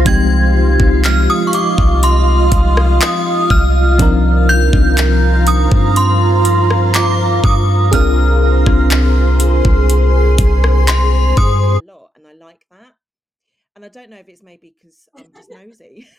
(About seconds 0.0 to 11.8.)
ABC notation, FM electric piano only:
X:1
M:4/4
L:1/8
Q:1/4=61
K:Cm
V:1 name="FM electric piano"
[F,A,CEG]8 | [F,CDEB]8 | [CDFAB]8 |]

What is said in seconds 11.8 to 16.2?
lot and i like that and I don't know if it's maybe because I'm just nosy.